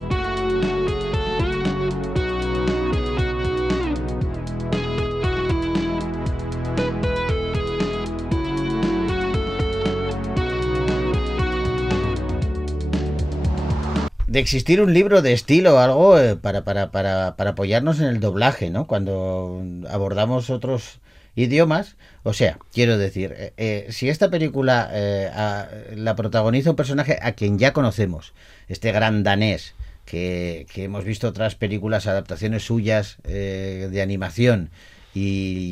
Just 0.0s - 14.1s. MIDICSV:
0, 0, Header, 1, 6, 480
1, 0, Start_track
1, 0, Key_signature, 4, "major"
1, 0, Tempo, 512821
1, 103, Time_signature, 4, 2, 24, 8
1, 13181, End_track
2, 0, Start_track
2, 0, Title_t, "Lead electric guitar"
2, 0, Program_c, 0, 29
2, 103, Note_on_c, 0, 66, 93
2, 818, Note_off_c, 0, 66, 0
2, 821, Note_on_c, 0, 68, 84
2, 1046, Note_off_c, 0, 68, 0
2, 1062, Note_on_c, 0, 69, 93
2, 1286, Note_off_c, 0, 69, 0
2, 1306, Note_on_c, 0, 66, 80
2, 1751, Note_off_c, 0, 66, 0
2, 2025, Note_on_c, 0, 66, 98
2, 2707, Note_off_c, 0, 66, 0
2, 2738, Note_on_c, 0, 68, 99
2, 2964, Note_off_c, 0, 68, 0
2, 2978, Note_on_c, 0, 66, 87
2, 3663, Note_off_c, 0, 66, 0
2, 4423, Note_on_c, 0, 68, 99
2, 4647, Note_off_c, 0, 68, 0
2, 4667, Note_on_c, 0, 68, 98
2, 4900, Note_off_c, 0, 68, 0
2, 4904, Note_on_c, 0, 66, 96
2, 5142, Note_on_c, 0, 64, 80
2, 5151, Note_off_c, 0, 66, 0
2, 5589, Note_off_c, 0, 64, 0
2, 6353, Note_on_c, 0, 71, 107
2, 6416, Note_off_c, 0, 71, 0
2, 6587, Note_on_c, 0, 71, 100
2, 6827, Note_on_c, 0, 69, 96
2, 6833, Note_off_c, 0, 71, 0
2, 7061, Note_off_c, 0, 69, 0
2, 7065, Note_on_c, 0, 68, 84
2, 7510, Note_off_c, 0, 68, 0
2, 7785, Note_on_c, 0, 64, 87
2, 8509, Note_on_c, 0, 66, 91
2, 8526, Note_off_c, 0, 64, 0
2, 8747, Note_off_c, 0, 66, 0
2, 8750, Note_on_c, 0, 69, 112
2, 8976, Note_off_c, 0, 69, 0
2, 8987, Note_on_c, 0, 69, 96
2, 9432, Note_off_c, 0, 69, 0
2, 9707, Note_on_c, 0, 66, 95
2, 10388, Note_off_c, 0, 66, 0
2, 10422, Note_on_c, 0, 68, 103
2, 10657, Note_off_c, 0, 68, 0
2, 10661, Note_on_c, 0, 66, 92
2, 11345, Note_off_c, 0, 66, 0
2, 13181, End_track
3, 0, Start_track
3, 0, Title_t, "Supersaw synth"
3, 0, Program_c, 1, 81
3, 101, Note_on_c, 1, 49, 80
3, 101, Note_on_c, 1, 54, 72
3, 102, Note_on_c, 1, 57, 72
3, 102, Note_on_c, 1, 66, 90
3, 2004, Note_off_c, 1, 57, 0
3, 2004, Note_off_c, 1, 66, 0
3, 2021, Note_on_c, 1, 63, 88
3, 2024, Note_on_c, 1, 59, 72
3, 3905, Note_off_c, 1, 49, 0
3, 3905, Note_off_c, 1, 54, 0
3, 3923, Note_off_c, 1, 63, 0
3, 3924, Note_off_c, 1, 59, 0
3, 3943, Note_on_c, 1, 64, 89
3, 3944, Note_on_c, 1, 56, 74
3, 3945, Note_on_c, 1, 47, 81
3, 3945, Note_on_c, 1, 52, 73
3, 7746, Note_off_c, 1, 56, 0
3, 7746, Note_off_c, 1, 64, 0
3, 7747, Note_off_c, 1, 47, 0
3, 7747, Note_off_c, 1, 52, 0
3, 7778, Note_on_c, 1, 54, 74
3, 7779, Note_on_c, 1, 49, 81
3, 7779, Note_on_c, 1, 57, 73
3, 7781, Note_on_c, 1, 66, 88
3, 9682, Note_off_c, 1, 57, 0
3, 9683, Note_off_c, 1, 66, 0
3, 9700, Note_on_c, 1, 59, 76
3, 9701, Note_on_c, 1, 63, 85
3, 11583, Note_off_c, 1, 54, 0
3, 11584, Note_off_c, 1, 49, 0
3, 11602, Note_off_c, 1, 59, 0
3, 11603, Note_off_c, 1, 63, 0
3, 11621, Note_on_c, 1, 54, 75
3, 11621, Note_on_c, 1, 57, 74
3, 11622, Note_on_c, 1, 50, 80
3, 11622, Note_on_c, 1, 66, 90
3, 13181, Note_off_c, 1, 50, 0
3, 13181, Note_off_c, 1, 54, 0
3, 13181, Note_off_c, 1, 57, 0
3, 13181, Note_off_c, 1, 66, 0
3, 13181, End_track
4, 0, Start_track
4, 0, Title_t, "Analog synth bass"
4, 0, Program_c, 2, 38
4, 103, Note_on_c, 2, 30, 88
4, 1999, Note_off_c, 2, 30, 0
4, 2022, Note_on_c, 2, 35, 85
4, 3919, Note_off_c, 2, 35, 0
4, 3942, Note_on_c, 2, 28, 86
4, 7759, Note_off_c, 2, 28, 0
4, 7782, Note_on_c, 2, 30, 87
4, 9679, Note_off_c, 2, 30, 0
4, 9702, Note_on_c, 2, 35, 89
4, 11599, Note_off_c, 2, 35, 0
4, 11623, Note_on_c, 2, 38, 87
4, 13181, Note_off_c, 2, 38, 0
4, 13181, End_track
5, 0, Start_track
5, 0, Title_t, "Riser"
5, 0, Program_c, 3, 103
5, 11623, Note_on_c, 3, 60, 77
5, 13181, Note_off_c, 3, 60, 0
5, 13181, End_track
6, 0, Start_track
6, 0, Title_t, "Drums"
6, 103, Note_on_c, 9, 36, 117
6, 105, Note_on_c, 9, 42, 79
6, 196, Note_off_c, 9, 36, 0
6, 199, Note_off_c, 9, 42, 0
6, 227, Note_on_c, 9, 42, 36
6, 320, Note_off_c, 9, 42, 0
6, 345, Note_on_c, 9, 42, 78
6, 439, Note_off_c, 9, 42, 0
6, 465, Note_on_c, 9, 42, 50
6, 559, Note_off_c, 9, 42, 0
6, 585, Note_on_c, 9, 38, 119
6, 585, Note_on_c, 9, 42, 76
6, 679, Note_off_c, 9, 38, 0
6, 679, Note_off_c, 9, 42, 0
6, 822, Note_on_c, 9, 36, 61
6, 825, Note_on_c, 9, 42, 78
6, 916, Note_off_c, 9, 36, 0
6, 918, Note_off_c, 9, 42, 0
6, 945, Note_on_c, 9, 42, 52
6, 1039, Note_off_c, 9, 42, 0
6, 1062, Note_on_c, 9, 36, 118
6, 1064, Note_on_c, 9, 42, 83
6, 1156, Note_off_c, 9, 36, 0
6, 1158, Note_off_c, 9, 42, 0
6, 1185, Note_on_c, 9, 38, 34
6, 1279, Note_off_c, 9, 38, 0
6, 1303, Note_on_c, 9, 36, 107
6, 1306, Note_on_c, 9, 42, 74
6, 1396, Note_off_c, 9, 36, 0
6, 1399, Note_off_c, 9, 42, 0
6, 1426, Note_on_c, 9, 42, 51
6, 1519, Note_off_c, 9, 42, 0
6, 1546, Note_on_c, 9, 38, 125
6, 1546, Note_on_c, 9, 42, 78
6, 1639, Note_off_c, 9, 38, 0
6, 1639, Note_off_c, 9, 42, 0
6, 1786, Note_on_c, 9, 42, 77
6, 1879, Note_off_c, 9, 42, 0
6, 1906, Note_on_c, 9, 42, 49
6, 2000, Note_off_c, 9, 42, 0
6, 2023, Note_on_c, 9, 36, 119
6, 2026, Note_on_c, 9, 42, 76
6, 2116, Note_off_c, 9, 36, 0
6, 2119, Note_off_c, 9, 42, 0
6, 2147, Note_on_c, 9, 42, 35
6, 2240, Note_off_c, 9, 42, 0
6, 2267, Note_on_c, 9, 42, 76
6, 2360, Note_off_c, 9, 42, 0
6, 2387, Note_on_c, 9, 42, 51
6, 2480, Note_off_c, 9, 42, 0
6, 2505, Note_on_c, 9, 38, 112
6, 2505, Note_on_c, 9, 42, 75
6, 2599, Note_off_c, 9, 38, 0
6, 2599, Note_off_c, 9, 42, 0
6, 2743, Note_on_c, 9, 36, 107
6, 2746, Note_on_c, 9, 38, 37
6, 2746, Note_on_c, 9, 42, 74
6, 2836, Note_off_c, 9, 36, 0
6, 2839, Note_off_c, 9, 38, 0
6, 2839, Note_off_c, 9, 42, 0
6, 2866, Note_on_c, 9, 42, 51
6, 2960, Note_off_c, 9, 42, 0
6, 2983, Note_on_c, 9, 36, 114
6, 2986, Note_on_c, 9, 42, 76
6, 3076, Note_off_c, 9, 36, 0
6, 3079, Note_off_c, 9, 42, 0
6, 3223, Note_on_c, 9, 36, 65
6, 3225, Note_on_c, 9, 42, 73
6, 3316, Note_off_c, 9, 36, 0
6, 3319, Note_off_c, 9, 42, 0
6, 3345, Note_on_c, 9, 42, 48
6, 3439, Note_off_c, 9, 42, 0
6, 3464, Note_on_c, 9, 38, 120
6, 3464, Note_on_c, 9, 42, 76
6, 3557, Note_off_c, 9, 38, 0
6, 3557, Note_off_c, 9, 42, 0
6, 3585, Note_on_c, 9, 42, 36
6, 3678, Note_off_c, 9, 42, 0
6, 3705, Note_on_c, 9, 42, 77
6, 3798, Note_off_c, 9, 42, 0
6, 3824, Note_on_c, 9, 42, 49
6, 3917, Note_off_c, 9, 42, 0
6, 3943, Note_on_c, 9, 36, 112
6, 3945, Note_on_c, 9, 42, 73
6, 4036, Note_off_c, 9, 36, 0
6, 4039, Note_off_c, 9, 42, 0
6, 4065, Note_on_c, 9, 42, 33
6, 4159, Note_off_c, 9, 42, 0
6, 4185, Note_on_c, 9, 42, 75
6, 4278, Note_off_c, 9, 42, 0
6, 4305, Note_on_c, 9, 42, 50
6, 4399, Note_off_c, 9, 42, 0
6, 4424, Note_on_c, 9, 38, 114
6, 4424, Note_on_c, 9, 42, 71
6, 4517, Note_off_c, 9, 38, 0
6, 4517, Note_off_c, 9, 42, 0
6, 4663, Note_on_c, 9, 36, 59
6, 4664, Note_on_c, 9, 42, 71
6, 4756, Note_off_c, 9, 36, 0
6, 4758, Note_off_c, 9, 42, 0
6, 4784, Note_on_c, 9, 42, 52
6, 4878, Note_off_c, 9, 42, 0
6, 4902, Note_on_c, 9, 36, 115
6, 4904, Note_on_c, 9, 42, 75
6, 4996, Note_off_c, 9, 36, 0
6, 4998, Note_off_c, 9, 42, 0
6, 5025, Note_on_c, 9, 38, 34
6, 5118, Note_off_c, 9, 38, 0
6, 5143, Note_on_c, 9, 36, 103
6, 5143, Note_on_c, 9, 42, 73
6, 5236, Note_off_c, 9, 36, 0
6, 5237, Note_off_c, 9, 42, 0
6, 5264, Note_on_c, 9, 42, 48
6, 5358, Note_off_c, 9, 42, 0
6, 5385, Note_on_c, 9, 38, 119
6, 5385, Note_on_c, 9, 42, 74
6, 5479, Note_off_c, 9, 38, 0
6, 5479, Note_off_c, 9, 42, 0
6, 5624, Note_on_c, 9, 42, 74
6, 5718, Note_off_c, 9, 42, 0
6, 5746, Note_on_c, 9, 42, 48
6, 5839, Note_off_c, 9, 42, 0
6, 5863, Note_on_c, 9, 36, 111
6, 5864, Note_on_c, 9, 42, 71
6, 5957, Note_off_c, 9, 36, 0
6, 5958, Note_off_c, 9, 42, 0
6, 5986, Note_on_c, 9, 42, 34
6, 6079, Note_off_c, 9, 42, 0
6, 6105, Note_on_c, 9, 42, 71
6, 6199, Note_off_c, 9, 42, 0
6, 6224, Note_on_c, 9, 42, 49
6, 6318, Note_off_c, 9, 42, 0
6, 6343, Note_on_c, 9, 38, 105
6, 6343, Note_on_c, 9, 42, 73
6, 6437, Note_off_c, 9, 38, 0
6, 6437, Note_off_c, 9, 42, 0
6, 6583, Note_on_c, 9, 36, 99
6, 6583, Note_on_c, 9, 38, 34
6, 6583, Note_on_c, 9, 42, 75
6, 6677, Note_off_c, 9, 36, 0
6, 6677, Note_off_c, 9, 38, 0
6, 6677, Note_off_c, 9, 42, 0
6, 6704, Note_on_c, 9, 42, 50
6, 6798, Note_off_c, 9, 42, 0
6, 6822, Note_on_c, 9, 42, 75
6, 6824, Note_on_c, 9, 36, 107
6, 6916, Note_off_c, 9, 42, 0
6, 6917, Note_off_c, 9, 36, 0
6, 7063, Note_on_c, 9, 36, 59
6, 7063, Note_on_c, 9, 42, 72
6, 7157, Note_off_c, 9, 36, 0
6, 7157, Note_off_c, 9, 42, 0
6, 7183, Note_on_c, 9, 42, 47
6, 7276, Note_off_c, 9, 42, 0
6, 7304, Note_on_c, 9, 38, 113
6, 7304, Note_on_c, 9, 42, 77
6, 7397, Note_off_c, 9, 38, 0
6, 7397, Note_off_c, 9, 42, 0
6, 7425, Note_on_c, 9, 42, 33
6, 7519, Note_off_c, 9, 42, 0
6, 7544, Note_on_c, 9, 42, 74
6, 7638, Note_off_c, 9, 42, 0
6, 7663, Note_on_c, 9, 42, 48
6, 7757, Note_off_c, 9, 42, 0
6, 7783, Note_on_c, 9, 36, 112
6, 7783, Note_on_c, 9, 42, 76
6, 7877, Note_off_c, 9, 36, 0
6, 7877, Note_off_c, 9, 42, 0
6, 7904, Note_on_c, 9, 42, 35
6, 7998, Note_off_c, 9, 42, 0
6, 8024, Note_on_c, 9, 42, 74
6, 8118, Note_off_c, 9, 42, 0
6, 8144, Note_on_c, 9, 42, 50
6, 8238, Note_off_c, 9, 42, 0
6, 8263, Note_on_c, 9, 38, 105
6, 8263, Note_on_c, 9, 42, 75
6, 8356, Note_off_c, 9, 38, 0
6, 8356, Note_off_c, 9, 42, 0
6, 8503, Note_on_c, 9, 36, 56
6, 8503, Note_on_c, 9, 42, 77
6, 8597, Note_off_c, 9, 36, 0
6, 8597, Note_off_c, 9, 42, 0
6, 8624, Note_on_c, 9, 42, 51
6, 8717, Note_off_c, 9, 42, 0
6, 8743, Note_on_c, 9, 36, 105
6, 8744, Note_on_c, 9, 42, 75
6, 8836, Note_off_c, 9, 36, 0
6, 8837, Note_off_c, 9, 42, 0
6, 8866, Note_on_c, 9, 38, 33
6, 8959, Note_off_c, 9, 38, 0
6, 8983, Note_on_c, 9, 36, 102
6, 8985, Note_on_c, 9, 42, 74
6, 9077, Note_off_c, 9, 36, 0
6, 9078, Note_off_c, 9, 42, 0
6, 9105, Note_on_c, 9, 42, 49
6, 9199, Note_off_c, 9, 42, 0
6, 9225, Note_on_c, 9, 38, 109
6, 9225, Note_on_c, 9, 42, 76
6, 9319, Note_off_c, 9, 38, 0
6, 9319, Note_off_c, 9, 42, 0
6, 9465, Note_on_c, 9, 42, 76
6, 9558, Note_off_c, 9, 42, 0
6, 9585, Note_on_c, 9, 42, 48
6, 9679, Note_off_c, 9, 42, 0
6, 9703, Note_on_c, 9, 36, 114
6, 9704, Note_on_c, 9, 42, 75
6, 9796, Note_off_c, 9, 36, 0
6, 9797, Note_off_c, 9, 42, 0
6, 9825, Note_on_c, 9, 42, 35
6, 9919, Note_off_c, 9, 42, 0
6, 9944, Note_on_c, 9, 42, 78
6, 10038, Note_off_c, 9, 42, 0
6, 10064, Note_on_c, 9, 42, 54
6, 10158, Note_off_c, 9, 42, 0
6, 10186, Note_on_c, 9, 38, 110
6, 10186, Note_on_c, 9, 42, 75
6, 10279, Note_off_c, 9, 38, 0
6, 10279, Note_off_c, 9, 42, 0
6, 10423, Note_on_c, 9, 36, 103
6, 10425, Note_on_c, 9, 38, 33
6, 10425, Note_on_c, 9, 42, 75
6, 10517, Note_off_c, 9, 36, 0
6, 10518, Note_off_c, 9, 38, 0
6, 10518, Note_off_c, 9, 42, 0
6, 10544, Note_on_c, 9, 42, 52
6, 10638, Note_off_c, 9, 42, 0
6, 10663, Note_on_c, 9, 36, 110
6, 10664, Note_on_c, 9, 42, 78
6, 10757, Note_off_c, 9, 36, 0
6, 10757, Note_off_c, 9, 42, 0
6, 10784, Note_on_c, 9, 42, 34
6, 10878, Note_off_c, 9, 42, 0
6, 10903, Note_on_c, 9, 36, 59
6, 10904, Note_on_c, 9, 42, 76
6, 10904, Note_on_c, 9, 48, 60
6, 10996, Note_off_c, 9, 36, 0
6, 10998, Note_off_c, 9, 42, 0
6, 10998, Note_off_c, 9, 48, 0
6, 11025, Note_on_c, 9, 42, 49
6, 11025, Note_on_c, 9, 48, 58
6, 11119, Note_off_c, 9, 42, 0
6, 11119, Note_off_c, 9, 48, 0
6, 11144, Note_on_c, 9, 38, 116
6, 11144, Note_on_c, 9, 42, 80
6, 11144, Note_on_c, 9, 47, 78
6, 11238, Note_off_c, 9, 38, 0
6, 11238, Note_off_c, 9, 42, 0
6, 11238, Note_off_c, 9, 47, 0
6, 11265, Note_on_c, 9, 42, 37
6, 11265, Note_on_c, 9, 47, 70
6, 11359, Note_off_c, 9, 42, 0
6, 11359, Note_off_c, 9, 47, 0
6, 11385, Note_on_c, 9, 42, 78
6, 11479, Note_off_c, 9, 42, 0
6, 11505, Note_on_c, 9, 42, 51
6, 11505, Note_on_c, 9, 45, 82
6, 11599, Note_off_c, 9, 42, 0
6, 11599, Note_off_c, 9, 45, 0
6, 11623, Note_on_c, 9, 36, 114
6, 11626, Note_on_c, 9, 42, 79
6, 11716, Note_off_c, 9, 36, 0
6, 11720, Note_off_c, 9, 42, 0
6, 11746, Note_on_c, 9, 42, 36
6, 11839, Note_off_c, 9, 42, 0
6, 11864, Note_on_c, 9, 42, 80
6, 11958, Note_off_c, 9, 42, 0
6, 11985, Note_on_c, 9, 42, 54
6, 12078, Note_off_c, 9, 42, 0
6, 12104, Note_on_c, 9, 38, 111
6, 12104, Note_on_c, 9, 42, 78
6, 12198, Note_off_c, 9, 38, 0
6, 12198, Note_off_c, 9, 42, 0
6, 12224, Note_on_c, 9, 42, 37
6, 12318, Note_off_c, 9, 42, 0
6, 12343, Note_on_c, 9, 36, 61
6, 12344, Note_on_c, 9, 42, 82
6, 12436, Note_off_c, 9, 36, 0
6, 12438, Note_off_c, 9, 42, 0
6, 12464, Note_on_c, 9, 42, 55
6, 12558, Note_off_c, 9, 42, 0
6, 12583, Note_on_c, 9, 36, 110
6, 12584, Note_on_c, 9, 42, 82
6, 12677, Note_off_c, 9, 36, 0
6, 12678, Note_off_c, 9, 42, 0
6, 12705, Note_on_c, 9, 38, 33
6, 12705, Note_on_c, 9, 42, 35
6, 12799, Note_off_c, 9, 38, 0
6, 12799, Note_off_c, 9, 42, 0
6, 12823, Note_on_c, 9, 36, 105
6, 12825, Note_on_c, 9, 42, 77
6, 12917, Note_off_c, 9, 36, 0
6, 12918, Note_off_c, 9, 42, 0
6, 12944, Note_on_c, 9, 42, 53
6, 13038, Note_off_c, 9, 42, 0
6, 13064, Note_on_c, 9, 38, 120
6, 13064, Note_on_c, 9, 42, 84
6, 13158, Note_off_c, 9, 38, 0
6, 13158, Note_off_c, 9, 42, 0
6, 13181, End_track
0, 0, End_of_file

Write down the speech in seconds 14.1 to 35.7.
de existir un libro de estilo o algo eh, para, para, para, para apoyarnos en el doblaje, ¿no? Cuando abordamos otros idiomas. O sea, quiero decir, eh, eh, si esta película eh, la protagoniza un personaje a quien ya conocemos, este gran danés, que, que hemos visto otras películas, adaptaciones suyas eh, de animación, y